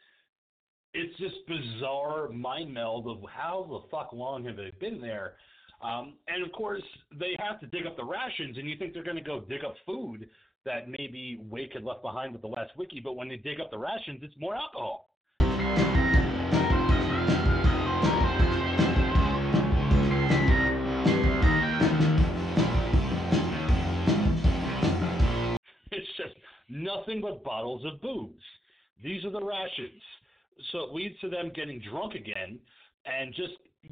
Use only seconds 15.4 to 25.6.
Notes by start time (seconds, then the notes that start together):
Already playing: C3 G3 C4
15.40 C3
15.49 snare
15.58 C2 C6
15.76 C2 C6, snare, crash
15.95 E2 A#5, kick
16.12 F1 F2 C3, kick, crash
16.18 F3
16.34 F1
16.51 F1 A#4, snare, crash
16.70 F1 C5, kick
16.89 F1 D#5, kick, crash
17.00 snare
17.09 F1 F5
17.27 F1, snare, crash
17.45 F1, kick
17.63 F1 F2 C3 D#5, kick, crash
17.68 F3
17.83 F1 C5
18.02 C2 A#4, snare, crash
18.21 F1 C5, kick
18.39 F2, kick, crash
18.51 snare
18.59 F1
18.77 F1, snare, crash
18.96 F1, kick
19.13 C#2 C#3 G#3, kick, crash
19.19 C#4
19.33 C#2
19.53 C#2, snare, crash
19.72 C#2, kick
19.91 C#2, kick, crash
20.02 snare
20.10 C#2 C6
20.29 C#2 B5, snare, crash
20.46 C2 C3 G3, kick
20.50 C4 A#5
20.66 C2, crash
20.85 C2
21.04 G2 C6, snare, crash
21.23 D2, kick
21.41 D#2 D#3 A#3 A#5, kick, crash
21.46 D#4
21.61 D#2 G5
21.80 D#2, snare, crash
21.99 D#2, snare
22.18 F1 F2, kick, open hi-hat
22.56 A#1 A#2, snare, open hi-hat
22.74 kick
22.93 C2 C3, kick, open hi-hat
23.11 F1 F2
23.31 snare, open hi-hat
23.50 D#2 D#3
23.68 F1 F2, kick, open hi-hat
24.06 G#1 G#2, snare, open hi-hat
24.26 muted picked electric bass stroke, muted distorted electric guitar stroke, kick
24.36 snare
24.44 F1 F2, kick, open hi-hat
24.63 C2 C3
24.81 F1 F2, snare, open hi-hat
24.99 F1 F2
25.19 A#1 A#2, kick, open hi-hat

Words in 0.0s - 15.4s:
it's this bizarre mind meld of how the fuck long have they been there? Um, and of course, they have to dig up the rations, and you think they're going to go dig up food that maybe Wake had left behind with the last wickie, but when they dig up the rations, it's more alcohol.